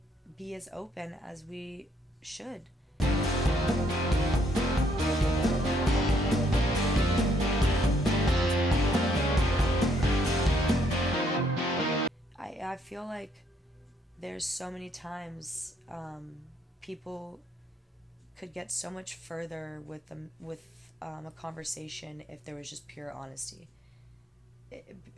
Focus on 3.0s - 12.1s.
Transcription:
3.01 G1 G2 D3 F3 G3 C4 F4, kick, open hi-hat, shaker
3.23 F1 F2 C3 F3, open hi-hat, shaker
3.45 D#2 D#3 A#3 D#4, kick, open hi-hat, shaker
3.67 F1 F2 C3, snare, open hi-hat, shaker
3.89 F2 C3 F3, open hi-hat, shaker
4.11 D#2 D#3 F3 A#3 C4 D#4 F4, kick, open hi-hat, shaker
4.33 F1 F2 C3, kick, open hi-hat, shaker
4.55 F1 F2 C3 F3, snare, open hi-hat, shaker
4.77 F1 F2 C3 G4, kick, open hi-hat, shaker
4.99 D#2 D#3 A#3 D4 D#4, open hi-hat, shaker
5.21 C4, kick, open hi-hat, shaker
5.38 F3 C4 F#4
5.42 F1 F2 C3 F4 G4, snare, open hi-hat, shaker
5.64 F1 F2 C3 F3 D4, open hi-hat, shaker
5.85 G1 G2 D3 G3 A#3 C4 D4, kick, crash, shaker
6.06 F#4 G4, kick, open hi-hat, shaker
6.31 G1 G2 D3 D4, snare, open hi-hat, shaker
6.52 A#1 A#2 F3 A#3 C4, kick, open hi-hat, shaker
6.74 G1 G2 D3 G3 A#3, open hi-hat, shaker
6.96 F2 F3 C4 F4, kick, open hi-hat, shaker
7.18 G1 G2 D3, snare, open hi-hat, shaker
7.40 G1 G2 D3 G3, open hi-hat, shaker
7.62 F1 F2 C3 F3 G3 A#3 D4, kick, open hi-hat, shaker
7.84 G1 G2 D3, kick, open hi-hat, shaker
8.05 G1 G2 D3 G3, snare, open hi-hat, shaker
8.27 F2 F3 C4 F4, kick, crash, shaker
8.50 shaker
8.71 G1 G2 D3 G3 A#3 D4, kick, open hi-hat, shaker
8.93 F2 F3 C4 F4 G5, snare, open hi-hat, shaker
9.15 C#2 C#3 G#3 C#4 F5, open hi-hat, shaker
9.36 F1 F2 C3 F3 C4 F4 G5, kick, open hi-hat, shaker
9.59 kick, open hi-hat, shaker
9.78 F1 F2 C3 E5, snare, open hi-hat, shaker
9.83 F5
9.98 B4
10.03 G1 G2 D3 G3 C5, kick, open hi-hat
10.24 F1 F2 C3 F3, open hi-hat, shaker
10.46 D#2 D#3 A#3 D#4, kick, open hi-hat
10.68 F1 F2 C3 D5, snare, open hi-hat, shaker
10.90 F1 F2 C3 F3, open hi-hat, shaker
11.13 D#3 F3 A#3 C4 D#4 F4 C5
11.35 F2 C3
11.57 F2 C3 F3
11.75 D#3 A#3 D#4 E5 F5
11.79 D#3 A#3 D#4 C5
12.02 A#4 G5

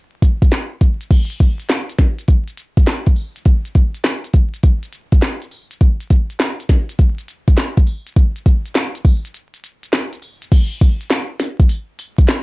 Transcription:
0.22 kick, closed hi-hat
0.42 kick, closed hi-hat
0.52 snare, clap, closed hi-hat
0.81 kick, closed hi-hat
1.01 closed hi-hat
1.11 kick, closed hi-hat, crash
1.30 closed hi-hat
1.40 kick, closed hi-hat
1.60 closed hi-hat
1.69 snare, clap, closed hi-hat
1.90 closed hi-hat
1.98 kick, snare, closed hi-hat
2.19 closed hi-hat
2.28 kick, closed hi-hat
2.48 closed hi-hat
2.57 closed hi-hat
2.77 kick, closed hi-hat
2.87 snare, clap, closed hi-hat
3.07 kick, closed hi-hat
3.16 open hi-hat
3.36 closed hi-hat
3.45 kick, closed hi-hat
3.65 closed hi-hat
3.75 kick, closed hi-hat
3.95 closed hi-hat
4.04 snare, clap, closed hi-hat
4.24 closed hi-hat
4.34 kick, closed hi-hat
4.54 closed hi-hat
4.63 kick, closed hi-hat
4.83 closed hi-hat
4.93 closed hi-hat
5.12 kick, closed hi-hat
5.22 snare, clap, closed hi-hat
5.42 closed hi-hat
5.51 open hi-hat
5.71 closed hi-hat
5.81 kick, closed hi-hat
6.01 closed hi-hat
6.10 kick, closed hi-hat
6.30 closed hi-hat
6.40 snare, clap, closed hi-hat
6.60 closed hi-hat
6.69 kick, snare, closed hi-hat
6.89 closed hi-hat
6.99 kick, closed hi-hat
7.18 closed hi-hat
7.28 closed hi-hat
7.48 kick, closed hi-hat
7.57 snare, clap, closed hi-hat
7.77 kick, closed hi-hat
7.87 open hi-hat
8.07 closed hi-hat
8.16 kick, closed hi-hat
8.36 closed hi-hat
8.46 kick, closed hi-hat
8.66 closed hi-hat
8.75 snare, clap, closed hi-hat
8.95 closed hi-hat
9.05 kick, open hi-hat
9.25 closed hi-hat
9.34 closed hi-hat
9.54 closed hi-hat
9.64 closed hi-hat
9.83 closed hi-hat
9.93 snare, clap, closed hi-hat
10.13 closed hi-hat
10.22 open hi-hat
10.42 closed hi-hat
10.52 kick, closed hi-hat, crash, tambourine
10.81 kick, closed hi-hat, tambourine
11.01 closed hi-hat
11.10 snare, clap, closed hi-hat, tambourine
11.40 snare, closed hi-hat, tambourine
11.60 kick, closed hi-hat
11.69 closed hi-hat, tambourine
11.99 closed hi-hat, tambourine
12.18 kick, closed hi-hat
12.28 snare, clap, closed hi-hat, tambourine

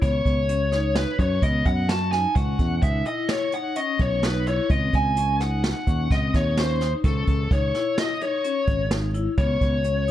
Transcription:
0.02 C#2 B3 C#5, kick, closed hi-hat
0.25 C#2, kick, closed hi-hat
0.49 C#4, closed hi-hat
0.72 D#4, snare, closed hi-hat
0.95 B4, snare, closed hi-hat
1.19 F#2 C#4 C#5, kick, closed hi-hat
1.42 C#2 B3 D#5, kick, closed hi-hat
1.65 F#2 F#5, kick, closed hi-hat
1.89 C#4 A5, snare, closed hi-hat
2.12 D#4 G#5, snare, closed hi-hat
2.35 C#2 C#4 F#5, kick, closed hi-hat
2.59 E2, kick, closed hi-hat
2.82 C#2 D#4 E5, kick, closed hi-hat
3.06 E4 D#5, closed hi-hat
3.29 C#5, snare, closed hi-hat
3.52 D#4 F#5, closed hi-hat
3.76 C#4 D#5, closed hi-hat
3.99 B1 C#5, kick, closed hi-hat
4.23 D#4 B4, snare, closed hi-hat
4.47 E4 C#5, closed hi-hat
4.70 C#2 C4 D#5, kick, closed hi-hat
4.93 C#2 G#5, kick, closed hi-hat
5.17 C#4, closed hi-hat
5.40 D#4 F#5, snare, closed hi-hat
5.64 F#5, snare, closed hi-hat
5.87 D#2 C#4, kick, closed hi-hat
6.11 C#2 C4 D#5, kick, snare, closed hi-hat
6.34 D#2 C#5, kick, snare, closed hi-hat
6.57 C#4 C5, snare, closed hi-hat
6.81 D#4, snare, closed hi-hat
7.04 C#2 C#4 A4, kick, closed hi-hat
7.27 C#2, kick, closed hi-hat
7.51 C#2 D#4 C#5, kick, closed hi-hat
7.75 E4, snare, closed hi-hat
7.98 D#5, snare, closed hi-hat
8.21 D#4 C#5, closed hi-hat
8.44 C#4, closed hi-hat
8.68 G#1, kick, closed hi-hat
8.91 D#4, snare, closed hi-hat
9.14 E4, closed hi-hat
9.38 C#2 B3 C#5, kick, closed hi-hat
9.61 C#2, kick, closed hi-hat
9.84 C#4, closed hi-hat

